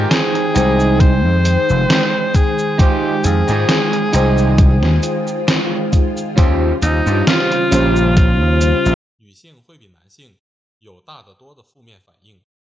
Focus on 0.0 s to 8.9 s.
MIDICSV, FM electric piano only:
0, 0, Header, 1, 2, 480
1, 0, Start_track
1, 0, Key_signature, -4, "minor"
1, 0, Tempo, 895522
1, 1498, Time_signature, 4, 2, 24, 8
1, 4792, End_track
2, 0, Start_track
2, 0, Title_t, "FM electric piano"
2, 0, Program_c, 0, 5
2, 0, Note_on_c, 0, 56, 80
2, 0, Note_on_c, 0, 63, 89
2, 0, Note_on_c, 0, 72, 99
2, 0, Note_on_c, 0, 79, 81
2, 267, Note_off_c, 0, 63, 0
2, 269, Note_off_c, 0, 79, 0
2, 272, Note_off_c, 0, 56, 0
2, 275, Note_off_c, 0, 72, 0
2, 289, Note_on_c, 0, 63, 97
2, 294, Note_on_c, 0, 79, 86
2, 301, Note_on_c, 0, 56, 90
2, 306, Note_on_c, 0, 72, 104
2, 1467, Note_off_c, 0, 63, 0
2, 1470, Note_off_c, 0, 79, 0
2, 1473, Note_off_c, 0, 56, 0
2, 1476, Note_off_c, 0, 72, 0
2, 1493, Note_on_c, 0, 63, 78
2, 1498, Note_on_c, 0, 79, 71
2, 1503, Note_on_c, 0, 56, 73
2, 1508, Note_on_c, 0, 72, 89
2, 2189, Note_off_c, 0, 63, 0
2, 2191, Note_off_c, 0, 79, 0
2, 2194, Note_off_c, 0, 56, 0
2, 2197, Note_off_c, 0, 72, 0
2, 2211, Note_on_c, 0, 63, 85
2, 2216, Note_on_c, 0, 79, 85
2, 2223, Note_on_c, 0, 56, 83
2, 2229, Note_on_c, 0, 72, 97
2, 3388, Note_off_c, 0, 63, 0
2, 3391, Note_off_c, 0, 79, 0
2, 3394, Note_off_c, 0, 56, 0
2, 3397, Note_off_c, 0, 72, 0
2, 3409, Note_on_c, 0, 61, 90
2, 3413, Note_on_c, 0, 65, 84
2, 3419, Note_on_c, 0, 67, 85
2, 3423, Note_on_c, 0, 72, 97
2, 4107, Note_off_c, 0, 61, 0
2, 4109, Note_off_c, 0, 65, 0
2, 4112, Note_off_c, 0, 67, 0
2, 4114, Note_off_c, 0, 72, 0
2, 4133, Note_on_c, 0, 61, 99
2, 4137, Note_on_c, 0, 65, 87
2, 4143, Note_on_c, 0, 67, 85
2, 4148, Note_on_c, 0, 72, 105
2, 4792, Note_off_c, 0, 61, 0
2, 4792, Note_off_c, 0, 65, 0
2, 4792, Note_off_c, 0, 67, 0
2, 4792, Note_off_c, 0, 72, 0
2, 4792, End_track
0, 0, End_of_file